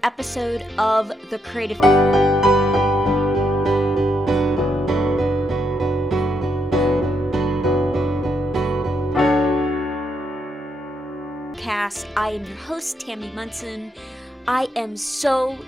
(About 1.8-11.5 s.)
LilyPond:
<<
  \new Staff \with { instrumentName = "Steel-string acoustic guitar" } { \time 4/4 \key d \major \tempo 4 = 98 <g d' g' b'>8 <d' g' b'>8 <g d' g' b'>8 <d' g' b'>8 <g d' g' b'>8 <d' g' b'>8 <g d' g' b'>8 <d' g' b'>8 | <fis a d' fis' b'>8 <d' fis' b'>8 <fis a d' fis' b'>8 <d' fis' b'>8 <a d' fis' b'>8 <d' fis' b'>8 <fis a d' fis' b'>8 <d' fis' b'>8 | <fis a d' fis' b'>8 <d' fis' b'>8 <fis a d' fis' b'>8 <d' fis' b'>8 <a d' fis' b'>8 <d' fis' b'>8 <fis a d' fis' b'>8 <d' fis' b'>8 | <d a d' fis' cis''>1 | }
  \new Staff \with { instrumentName = "Grand piano" } { \time 4/4 \key d \major <g' fis''>8 <g' g''>8 <b' b''>8 <g' g''>4 r4. | r1 | r1 | <d' fis' a' cis''>1 | }
  \new Staff \with { instrumentName = "Grand piano" } { \clef bass \time 4/4 \key d \major <d g b>8 r4. <d g b>8 r4. | r8 <e fis b>8 r2. | <e fis b>8 r4 <e fis b>8 r2 | d,1 | }
  \new Staff \with { instrumentName = "Picked electric bass" } { \clef bass \time 4/4 \key d \major g,,8 g,,8 g,,8 g,,8 g,,8 g,,8 g,,8 g,,8 | fis,,8 fis,,8 fis,,8 fis,,8 fis,,8 fis,,8 fis,,8 fis,,8 | fis,,8 fis,,8 fis,,8 fis,,8 fis,,8 fis,,8 fis,,8 fis,,8 | d,1 | }
>>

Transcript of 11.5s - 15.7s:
Cast. I am your host, Tammy Munson. I am so